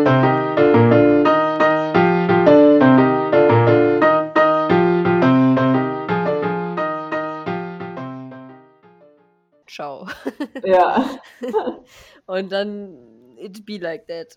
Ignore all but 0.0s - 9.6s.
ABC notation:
X:1
M:4/4
L:1/8
Q:1/4=174
K:Eb
V:1 name="Grand piano"
[C,Cc] [E,EG]2 [D,DF] [B,,B,B] [D,DF]2 [E,Ee]- | [E,Ee] [E,Ee]2 [F,FG]2 [F,FG] [D,Dd]2 | [C,Cc] [E,EG]2 [D,DF] [B,,B,B] [D,DF]2 [E,Ee] | z [E,Ee]2 [F,FG]2 [F,FG] [C,Cc]2 |
[C,Cc] [E,EG]2 [F,FA] [D,Dd] [F,FA]2 [E,Ee]- | [E,Ee] [E,Ee]2 [F,FG]2 [F,FG] [C,Cc]2 | [C,Cc] [E,EG]2 [F,FA] [D,Dd] [F,FA]2 [D,Dd] |]